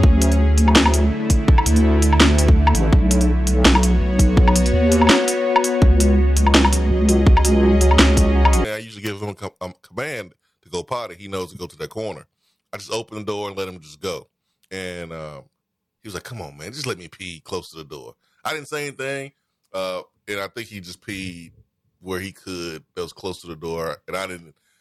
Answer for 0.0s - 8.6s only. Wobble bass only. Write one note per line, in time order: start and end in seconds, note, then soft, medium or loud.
0.03 0.75 D2 loud
1.66 2.73 D2 loud
2.75 2.91 A1 loud
2.93 3.64 B1 loud
3.65 4.00 B1 loud
4.01 4.72 B1 medium
4.74 5.10 D#2 loud
5.82 6.89 C#2 medium
6.90 7.98 C#2 loud
7.99 8.64 C#2 loud